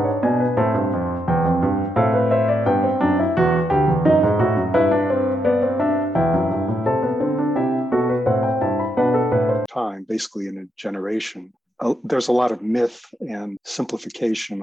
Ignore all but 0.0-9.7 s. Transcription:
Already playing: D4
0.04 C#5
0.23 B2 D5 G#5
0.40 B4
0.57 A2 C4 C5 A5
0.74 G2
0.93 F2
1.28 E2 G5
1.45 F2
1.62 G2
1.96 A2 C4 A4 F5
2.14 B4
2.31 C5 E5
2.48 D5
2.66 G2 B3 G5
2.83 C4
3.01 F#2 D4
3.19 E4
3.37 E2 F#4
3.70 D2 G4
3.88 E2
4.05 F#2 D#4 D#5
4.23 G#2
4.39 A2 F#4
4.57 F#2
4.74 G2 E4 B4
4.91 D4
5.10 C4
5.45 B3 D5
5.62 C4
5.80 D4 E5
6.15 E2 E4 G5
6.33 F#2
6.51 G2
6.68 A2
6.86 C3 C4 A4 A5
7.03 B3
7.20 D3 C4
7.38 D4
7.56 C3 E4 G4 E5
7.92 B2 F#4 A4
8.09 B4
8.26 A2 C4 C5 F#5
8.43 G5
8.61 G2 E4 A5
8.79 B5
8.97 B2 D4 B4 F#5
9.14 A4
9.32 A2 B4
9.49 C5

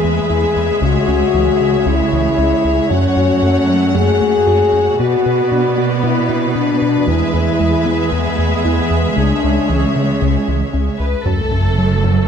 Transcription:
Already playing: E2 G#3 G#4 B4 E5
0.04 E2 G#3
0.30 E2 E4
0.56 E2
0.81 C#2 C#3 F#4 C#5
1.08 C#2 C#4
1.34 C#2 E3
1.60 C#3 G#3
1.86 C#2 C#3 E4
2.13 C#2 E3
2.38 C#2 C#4
2.65 C#2
2.91 F#2 F#3 A3 C#4 F#4 F#5
3.17 F#2 F#4
3.42 F#2 A3
3.68 F#3 C#4
3.95 F#2 F#3 G#4
4.21 F#2 A3
4.47 F#2 F#4
4.73 F#2
5.00 B2 B3 F#4 B4 D5
5.25 B2 B4
5.52 B2 D4
5.78 B3 F#4
6.03 B2 B3 E4
6.30 B2 D4
6.55 B2 D4 B4
6.82 B2
7.07 E2 E3 G#3 E4 G#4 E5
7.34 E2 E4
7.60 E2 G#3
7.86 E3 B3
8.12 E2 E3 B3
8.38 E2 G#3
8.65 E2 E4
8.91 E2
9.17 C#2 C#3 D4 C#5
9.43 C#2 C#4
9.69 C#2 E3 C#4
9.96 C#3 G#3
10.21 C#2 C#3
10.47 C#2 E3
10.73 C#2 C#4
10.99 C#2 B4
11.25 F#1 F#2 F#3 A3 A4, sub drop
11.52 F#2 A3
11.78 F#3
12.04 F#2 F#3

